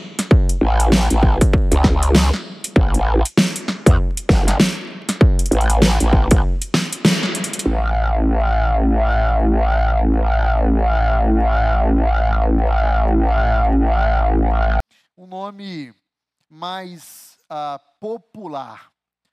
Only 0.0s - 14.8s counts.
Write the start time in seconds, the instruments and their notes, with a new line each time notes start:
0.19 snare, closed hi-hat
0.31 kick
0.49 closed hi-hat
0.61 wobble bass A1
0.80 closed hi-hat
0.92 snare
1.10 wobble bass A1, closed hi-hat
1.23 kick
1.41 kick, closed hi-hat
1.53 kick
1.71 wobble bass C#2, closed hi-hat
1.84 kick, snare
2.03 closed hi-hat
2.15 snare
2.33 snare
2.64 closed hi-hat
2.76 wobble bass A1, kick
2.94 closed hi-hat
3.25 closed hi-hat
3.37 snare
3.56 closed hi-hat
3.68 snare
3.86 wobble bass E2, kick, closed hi-hat
4.17 closed hi-hat
4.29 wobble bass G1, kick, snare
4.48 snare, closed hi-hat
4.60 snare
5.09 snare, closed hi-hat
5.21 kick
5.39 closed hi-hat
5.46 closed hi-hat
5.51 wobble bass A1, closed hi-hat
5.61 closed hi-hat
5.70 closed hi-hat
5.82 snare
6.00 wobble bass A1, closed hi-hat
6.13 kick
6.31 wobble bass A1, kick, closed hi-hat
6.62 closed hi-hat
6.74 snare
6.93 closed hi-hat
7.05 snare
7.23 snare
7.35 closed hi-hat
7.44 closed hi-hat
7.53 closed hi-hat
7.59 closed hi-hat
7.65 wobble bass A1